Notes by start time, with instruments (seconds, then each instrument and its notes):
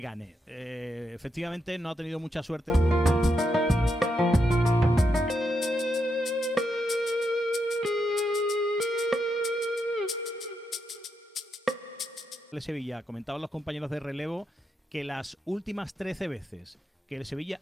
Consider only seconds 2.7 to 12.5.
Already playing: kora F3 A#3 D#4 F4, electric slide guitar A#4
2.74 upright bass D#2, shaker
2.91 kora F4
3.06 kora A#3, frame drum, shaker
3.23 upright bass D#2, shaker
3.38 kora D#4, shaker
3.54 kora D#4
3.70 upright bass A#1, kora A#3, kick, shaker
3.87 shaker
4.01 kora A#3, cross-stick, shaker
4.18 kora F3
4.33 upright bass A#1, kick, frame drum, shaker
4.50 kora F4, shaker
4.65 kora A#3, shaker
4.82 frame drum
4.97 upright bass F#2, kora D#4, kick, shaker
5.14 kora D#4, shaker
5.30 electric slide guitar C5, shaker
5.62 shaker
5.79 shaker
5.94 shaker
6.26 shaker
6.43 shaker
6.57 electric slide guitar A#4, cross-stick, shaker
6.90 shaker
7.07 shaker
7.22 shaker
7.54 shaker
7.71 shaker
7.85 electric slide guitar G#4, shaker
8.17 shaker
8.34 shaker
8.49 shaker
8.80 electric slide guitar A#4, shaker
8.98 shaker
9.13 cross-stick, shaker
9.45 shaker
9.62 shaker
9.77 shaker
10.09 shaker
10.26 shaker
10.41 shaker
10.73 shaker
10.89 shaker
11.04 shaker
11.36 shaker
11.53 shaker
11.68 cross-stick, shaker
12.00 shaker
12.17 shaker
12.32 shaker